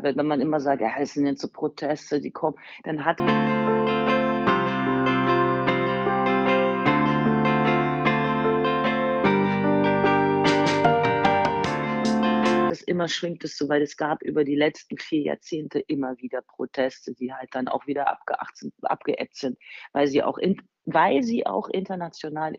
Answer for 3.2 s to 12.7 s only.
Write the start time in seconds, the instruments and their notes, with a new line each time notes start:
Already playing: fingered electric bass D2, grand piano D3 A3 F4
3.27 clean electric guitar D3 A3 C4 F4 C5, grand piano A3
3.47 clean electric guitar C4 F4 C5
3.67 grand piano A4
3.87 clean electric guitar C4 F4 C5
4.07 clean electric guitar A3 C4 F4 C5, grand piano C5
4.47 fingered electric bass C2, clean electric guitar C3 F3 G3 C4 F4 C5, grand piano C3
4.66 clean electric guitar G3 C4 F4 C5
4.87 grand piano G3
5.06 clean electric guitar G3 C4 F4 C5
5.26 clean electric guitar G3 C4 F4 C5, grand piano F4
5.66 clean electric guitar C3 F3 G3 C4 F4 C5, grand piano G3
5.86 clean electric guitar G3 C4 F4 C5
6.06 grand piano G4
6.26 clean electric guitar G3 C4 F4 C5
6.46 clean electric guitar G3 C4 F4 C5, grand piano C5
6.86 fingered electric bass D2, clean electric guitar D3 A3 C4 F4 C5, grand piano D3
7.06 clean electric guitar C4 F4 C5
7.26 grand piano A3
7.45 clean electric guitar C4 F4 C5
7.65 clean electric guitar A3 C4 F4 C5, grand piano F4
8.05 clean electric guitar D3 A3 C4 F4 C5, grand piano A3
8.24 clean electric guitar C4 F4 C5
8.44 grand piano A4
8.64 clean electric guitar C4 F4 C5
8.84 clean electric guitar A3 C4 F4 C5, grand piano C5
9.24 fingered electric bass G1, grand piano G3, clean electric guitar G3 D4 G4 A#4
9.44 clean electric guitar D4 G4 A#4
9.64 grand piano D4
9.84 clean electric guitar D4 G4 A#4
10.04 clean electric guitar G3 D4 G4 A#4, grand piano G4
10.44 clean electric guitar G3 D4 G4 A#4, grand piano D4, snare
10.64 clean electric guitar D4 G4 A#4, snare
10.84 grand piano A#4 F5, high tom
11.03 clean electric guitar D4 G4 A#4, mid tom
11.24 clean electric guitar G3 D4 G4 A#4, grand piano D5 G5, mid tom
11.45 floor tom
11.64 fingered electric bass D2, clean electric guitar D3 A3 C4 F4 C5, grand piano D3, kick, closed hi-hat
11.83 clean electric guitar C4 F4 C5
12.04 grand piano A3, closed hi-hat
12.23 clean electric guitar C4 F4 C5
12.43 clean electric guitar A3 C4 F4 C5, grand piano F4, cross-stick, closed hi-hat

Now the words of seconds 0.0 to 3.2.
wenn man immer sagt, ja, es sind jetzt so Proteste, die kommen, dann hat